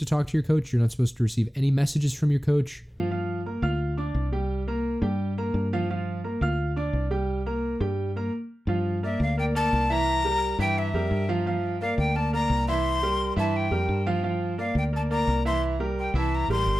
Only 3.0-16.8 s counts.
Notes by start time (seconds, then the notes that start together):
Already playing: G2
3.11 F3 F4 F5
3.46 A#3 A#4 A#5
3.62 D2 F4 F5 F6
3.97 D4 D5 D6
4.14 C2
4.32 G3 G4 G5
4.68 A#3 A#4 A#5
5.02 G2 G3 G4 G5
5.38 A#3 A#4 A#5
5.54 G2
5.73 F3 F4 F5
5.90 F3 F4 F5
6.24 A#3 A#4 A#5
6.41 D2 F4 F5 F6
6.76 D4 D5 D6
6.93 C2
7.11 G3 G4 G5
7.46 A#3 A#4 A#5
7.80 G2 G3 G4 G5
8.16 A#3 A#4 A#5
8.67 G2 F3 F4 F5
9.03 A#3 A#4 D5 E5
9.20 D2 F5
9.37 A#3 A#4 D5 G5
9.55 A#3 A#4 D5 A5
9.73 C2
9.90 E3 E4 E5 A#5
10.25 G3 G4 A#4
10.59 G2 E3 E4 E5 G5
10.78 E5
10.94 F2 G3 G4 A#4
11.11 G2
11.29 F3 F4 F5
11.46 F3 F4 F5
11.81 A#3 A#4 D5 F5
11.98 D2 G5
12.15 A#3 A#4 D5 A5
12.33 A#3 A#4 D5 A#5
12.50 C2
12.68 E3 E4 E5 C6
13.03 G3 G4 A#4
13.36 G2 E3 E4 E5 A5
13.56 G5
13.71 F2 G3 G4 A#4
13.89 G2
14.06 F3 F4 F5
14.24 F3 F4 F5
14.58 A#3 A#4 D5 F5
14.75 D2 G5
14.93 A#3 A#4 D5 A5
15.10 A#3 A#4 D5 A#5
15.27 C2
15.45 E3 E4 E5 C6
15.80 G3 G4 A#4
15.99 G5
16.14 C2 E3 E4 E5 A5
16.35 A#5
16.48 A1 G3 G4 A#4 C6
16.66 G1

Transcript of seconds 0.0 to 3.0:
to talk to your coach. You're not supposed to receive any messages from your coach.